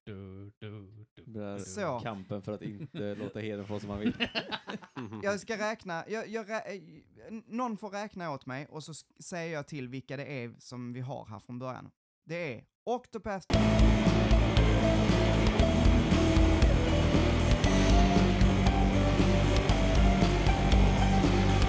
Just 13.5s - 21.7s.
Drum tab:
CC |----------------|----------------|x---------------|----------------|
HH |o-o-o-o-o-o-o-o-|o-o-o-o-o-o-o-o-|--o-o-o-o-o-o-o-|o-o-o-o-o-o-o-o-|
SD |----o-------oo--|----o------oo---|----o------ooo--|----o------ooo--|
BD |o-o---o-o------o|o-o---o-o------o|o-o---o-o------o|o-o---o-o------o|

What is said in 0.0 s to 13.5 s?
du, du, du. Så. kampen för att inte låta heden få som man vill. jag ska räkna, jag, jag, rä- eh, någon får räkna åt mig och så säger jag till vilka det är som vi har här från början. Det är Octopath